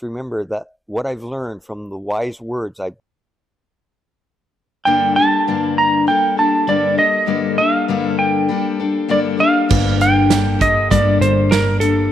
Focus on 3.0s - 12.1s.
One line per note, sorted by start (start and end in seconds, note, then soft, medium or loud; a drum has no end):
4.85 5.17 G2 medium
4.85 5.17 D3 medium
4.85 5.17 G3 medium
4.85 5.17 A#3 medium
4.85 5.17 D4 medium
4.85 5.15 A4 medium
4.85 5.16 G5 medium
5.16 5.46 G3 soft
5.16 5.47 A#3 soft
5.16 5.48 D4 soft
5.16 5.47 A4 soft
5.16 5.78 A5 medium
5.47 6.08 G2 medium
5.47 6.08 D3 medium
5.47 6.07 G3 medium
5.47 6.07 A#3 medium
5.47 6.08 D4 medium
5.78 6.08 A#5 medium
6.07 6.37 G3 medium
6.07 6.38 A#3 medium
6.07 6.37 D4 soft
6.07 6.36 A4 medium
6.07 6.38 G5 medium
6.37 6.66 G3 soft
6.37 6.67 A#3 soft
6.37 6.67 D4 soft
6.37 6.68 A4 soft
6.37 6.69 A5 medium
6.67 6.98 G2 medium
6.67 6.98 D3 medium
6.67 6.98 G3 medium
6.67 6.98 A#3 medium
6.67 6.99 D4 medium
6.67 6.96 A4 medium
6.67 6.98 D5 medium
6.98 7.26 G3 soft
6.98 7.27 A#3 soft
6.98 7.27 A4 soft
6.98 7.61 D#5 medium
7.26 7.57 G2 medium
7.26 7.58 D3 medium
7.26 7.58 G3 medium
7.26 7.58 A#3 medium
7.26 7.57 A4 medium
7.58 7.88 G3 soft
7.58 7.89 A#3 soft
7.58 7.88 D4 soft
7.58 7.88 A4 soft
7.58 8.18 F5 medium
7.88 8.49 G2 medium
7.88 8.49 D3 medium
7.88 8.47 G3 medium
7.88 8.48 A#3 medium
7.88 8.49 D4 medium
7.88 8.50 A4 medium
8.19 9.35 G5 medium
8.49 8.79 G3 medium
8.49 8.79 A#3 medium
8.49 8.79 D4 medium
8.49 8.78 A4 medium
8.80 9.09 G3 soft
8.80 9.08 A#3 soft
8.80 9.09 D4 soft
8.80 9.09 A4 soft
9.08 9.39 G2 medium
9.08 9.39 D3 medium
9.08 9.39 G3 medium
9.08 9.38 A#3 medium
9.08 9.38 D4 medium
9.08 9.36 A4 medium
9.08 9.19 D5 medium
9.37 9.68 G3 soft
9.37 9.68 A#3 soft
9.37 9.69 D4 medium
9.37 9.69 A4 medium
9.37 9.96 F5 medium
9.69 10.87 G1 medium
9.69 10.29 G2 medium
9.69 10.30 D3 medium
9.69 10.29 G3 medium
9.69 10.29 A#3 medium
9.69 10.30 D4 medium
9.69 10.30 A4 medium
9.69 kick medium
9.69 crash medium
10.01 10.63 G5 medium
10.01 closed hi-hat soft
10.30 10.60 G3 soft
10.30 10.60 A#3 soft
10.30 10.61 D4 medium
10.30 10.58 A4 medium
10.30 snare medium
10.30 closed hi-hat medium
10.59 10.90 G3 soft
10.59 10.90 A#3 soft
10.59 10.90 A4 soft
10.59 10.91 D#5 medium
10.59 kick medium
10.59 closed hi-hat medium
10.90 11.19 G1 medium
10.90 11.51 G2 medium
10.90 11.51 D3 medium
10.90 11.49 G3 medium
10.90 11.49 A#3 medium
10.90 11.50 D4 medium
10.90 11.52 A4 medium
10.90 11.21 D5 medium
10.90 kick medium
10.90 closed hi-hat medium
11.21 12.07 G1 medium
11.21 11.52 C5 medium
11.21 closed hi-hat medium
11.49 11.80 G3 soft
11.49 11.81 A#3 soft
11.49 11.80 D4 medium
11.49 11.80 A#4 medium
11.49 snare medium
11.49 closed hi-hat medium
11.80 12.11 G3 soft
11.80 12.10 A#3 soft
11.80 12.11 D4 soft
11.80 12.11 A4 medium
11.80 12.11 A4 soft
11.80 closed hi-hat soft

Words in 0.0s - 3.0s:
remember that what I've learned from the wise words I've